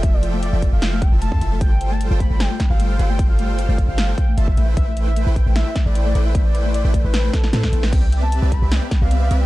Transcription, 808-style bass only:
X:1
M:4/4
L:1/16
Q:1/4=152
K:Am
V:1 name="808-style bass" clef=bass
F,,,4- F,,, F,,,2 F,,,4 F,,,2 F,, F,,,2 | G,,,4- G,,, G,,,2 G,,,2 z2 G,,,3 G,,,2- | G,,,4- G,,, G,,,2 G,,,3 z2 G,,,2 A,,,2 | A,,,4- A,,, A,,,2 A,,,2 z2 A,,,3 A,,,2- |
A,,,4- A,,, A,,,2 A,,,3 z2 A,,2 A,,,2 | C,,4- C,, C,,2 C,,2 z2 C,,3 C,,2 |]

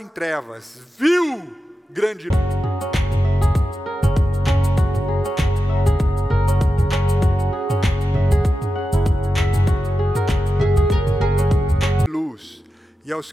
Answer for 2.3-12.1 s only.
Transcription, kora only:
X:1
M:4/4
L:1/16
Q:"Swing 16ths" 1/4=98
K:F#mix
V:1 name="Kora"
F2 G C3 e G3 A C3 C z | F2 G C3 e G3 A C3 C z | F2 G C3 e G3 f E z2 e z | F2 G A3 e G3 A C3 C z |]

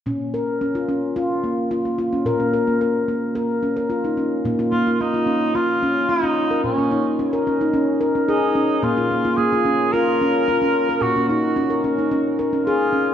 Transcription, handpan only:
X:1
M:4/4
L:1/16
Q:1/4=110
K:Bbm
V:1 name="Handpan"
D2 B2 D F D2 F2 B,2 F B, F D | B D B B, B2 B,2 B2 D B F E D2 | B, F B, F B, F D2 F2 D2 F D2 B- | B D E2 D B D E D2 B D A2 D2 |
B, F B, F B, F D2 F2 D2 F D2 B- | B D E2 D B D E D2 B D A2 D2 |]
V:2 name="Handpan" clef=bass
B,,16 | B,,16 | B,,16 | B,,16 |
B,,16 | B,,16 |]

